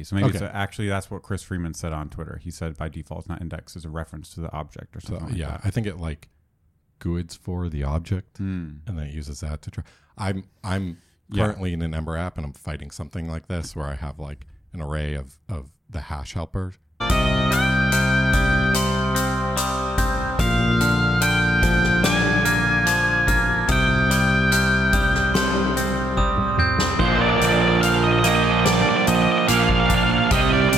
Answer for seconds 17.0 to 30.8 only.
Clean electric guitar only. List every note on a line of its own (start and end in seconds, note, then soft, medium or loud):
17.00 17.10 F3 medium
17.00 17.10 A#3 medium
17.10 17.91 C3 medium
17.51 18.32 G3 medium
17.92 18.73 C3 medium
18.33 19.55 G3 medium
18.74 20.40 C3 medium
19.15 19.97 C4 medium
19.57 20.40 G3 medium
19.98 20.40 C4 medium
20.40 22.46 A#2 medium
20.81 21.20 D3 medium
21.21 22.02 D3 medium
21.63 22.85 F3 medium
22.03 23.68 D3 medium
22.45 23.26 A#3 medium
22.86 23.70 F3 medium
23.27 23.69 A#3 medium
23.69 24.51 C3 medium
24.10 24.93 G3 medium
24.52 25.34 C3 medium
24.94 26.16 G3 medium
25.35 27.01 C3 medium
25.77 26.58 C4 medium
26.17 27.00 G3 medium
26.59 27.00 C4 medium
27.01 29.07 A#2 medium
27.42 29.49 D3 medium
27.84 29.06 F3 medium
28.25 29.47 A#3 medium
29.07 30.31 F3 medium
29.49 30.31 A#3 medium
29.89 30.31 D4 medium
30.31 30.71 C3 medium
30.73 30.77 C3 medium